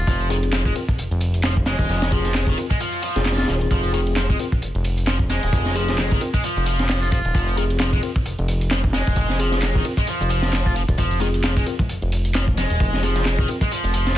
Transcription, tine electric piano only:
0.30 0.73 C4 medium
0.30 0.73 F4 medium
0.30 0.73 G#4 loud
0.76 0.83 C4 medium
0.76 0.83 F4 medium
0.76 0.83 A#4 loud
2.12 2.55 C4 medium
2.12 2.55 F4 medium
2.12 2.55 G#4 loud
2.58 2.65 C4 medium
2.58 2.65 F4 medium
2.58 2.65 A#4 loud
3.16 3.46 C4 loud
3.16 3.46 F4 medium
3.16 3.46 G#4 loud
3.48 3.92 C4 medium
3.48 3.92 F4 medium
3.48 3.92 G#4 medium
3.94 4.37 C4 medium
3.94 4.37 F4 medium
3.94 4.37 G#4 loud
4.40 4.47 C4 medium
4.40 4.47 F4 medium
4.40 4.47 A#4 loud
5.76 6.19 C4 medium
5.76 6.19 F4 medium
5.76 6.19 G#4 loud
6.21 6.28 C4 medium
6.21 6.28 F4 medium
6.21 6.28 A#4 loud
7.57 8.01 C4 medium
7.57 8.01 F4 medium
7.57 8.01 G#4 loud
8.03 8.10 C4 medium
8.03 8.10 F4 medium
8.03 8.10 A#4 loud
9.39 9.82 C4 medium
9.39 9.83 F4 medium
9.39 9.83 G#4 loud
9.85 9.92 C4 medium
9.85 9.92 F4 medium
9.85 9.92 A#4 loud
11.21 11.64 C4 medium
11.21 11.64 F4 medium
11.21 11.64 G#4 loud
11.67 11.74 C4 medium
11.67 11.74 F4 medium
11.67 11.74 A#4 loud
13.03 13.46 C4 medium
13.03 13.46 F4 medium
13.03 13.46 G#4 loud
13.48 13.56 C4 medium
13.48 13.56 F4 medium
13.48 13.56 A#4 loud

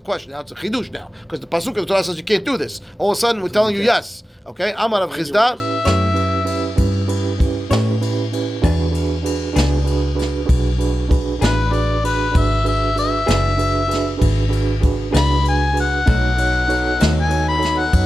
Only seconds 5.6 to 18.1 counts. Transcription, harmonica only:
5.60 6.76 E5 medium
11.42 11.74 B4 medium
11.73 12.03 D5 medium
12.05 12.39 B4 medium
12.38 12.67 E5 medium
12.68 12.97 E5 medium
12.99 14.19 E5 medium
15.17 15.46 B5 medium
15.48 15.77 G#5 medium
15.80 17.14 F#5 medium
17.20 17.48 G#5 medium
17.49 17.80 B5 medium
17.79 18.06 F#5 medium

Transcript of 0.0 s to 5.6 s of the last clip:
question. Now it's a chidush now because the pasuk of the Torah says you can't do this. All of a sudden, we're telling you yes. Okay, Amar Rav Chizda.